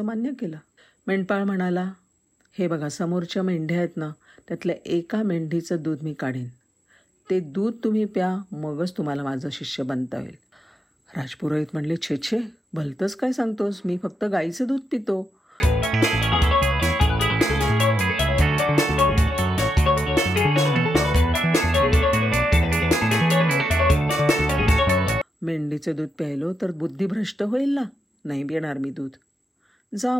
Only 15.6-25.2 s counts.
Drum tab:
HH |xxxxxxx|xxxxxxx|xxxxxxx|xxxx---|
SD |--o---o|--oo---|--o---o|--o-o-o|
T2 |-------|-------|-------|-----o-|
BD |o---o--|o------|o---o--|o------|

HH |xxxxxxx|xxxxxxx|xxxxxxx|
SD |--o----|--oo---|-oo-o--|
T2 |-------|-------|-------|
BD |o---o--|o------|o---o--|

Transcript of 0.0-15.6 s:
मान्य केलं. मेंढपाळ म्हणाला हे बघा समोरच्या मेंढ्या आहेत ना त्यातल्या एका मेंढीचं दूध मी काढीन. ते दूध तुम्ही प्या मगच तुम्हाला माझं शिष्य बनता येईल. राजपुरोहित म्हणले छे छे भलतंच काय सांगतोस? मी फक्त गाईचं दूध पितो.